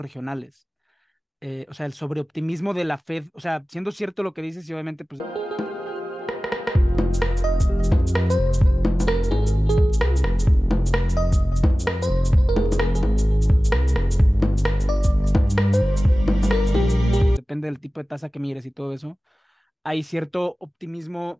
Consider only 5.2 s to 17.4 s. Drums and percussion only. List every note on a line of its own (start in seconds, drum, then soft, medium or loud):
5.59 low bongo soft
6.29 cross-stick medium
6.44 cross-stick medium
6.52 cross-stick medium
6.67 cross-stick medium
6.75 kick loud
6.98 low bongo medium
7.14 shaker medium
7.22 cross-stick loud
7.37 shaker soft
7.60 kick medium
7.60 shaker medium
7.84 shaker soft
7.92 kick loud
7.92 low bongo medium
8.07 shaker medium
8.15 cross-stick loud
8.30 shaker soft
8.54 shaker medium
8.61 kick loud
8.85 low bongo medium
9.00 low bongo soft
9.00 shaker medium
9.08 cross-stick loud
9.24 shaker soft
9.32 low bongo soft
9.47 shaker medium
9.70 shaker soft
9.78 kick loud
9.93 shaker medium
10.01 cross-stick loud
10.17 shaker soft
10.24 cross-stick medium
10.40 shaker medium
10.47 kick loud
10.71 low bongo medium
10.86 shaker medium
10.94 cross-stick loud
11.10 shaker soft
11.32 kick medium
11.32 shaker medium
11.56 shaker soft
11.63 kick loud
11.63 low bongo medium
11.80 shaker medium
11.87 cross-stick loud
12.03 shaker soft
12.25 shaker medium
12.33 kick loud
12.56 low bongo soft
12.72 low bongo soft
12.72 shaker medium
12.79 cross-stick loud
12.95 shaker soft
13.03 low bongo soft
13.18 shaker medium
13.42 shaker soft
13.50 kick loud
13.65 shaker medium
13.72 cross-stick loud
13.88 shaker soft
13.96 cross-stick medium
14.11 shaker medium
14.20 kick loud
14.42 low bongo medium
14.58 shaker medium
14.65 cross-stick loud
14.80 shaker soft
15.04 kick medium
15.04 shaker medium
15.27 shaker soft
15.35 kick loud
15.35 low bongo medium
15.50 shaker medium
15.58 cross-stick loud
15.73 shaker soft
15.97 shaker medium
16.05 kick loud
16.28 low bongo medium
16.43 low bongo soft
16.43 shaker medium
16.51 cross-stick loud
16.67 shaker soft
16.74 low bongo soft
16.90 shaker medium
17.13 shaker soft
17.21 kick loud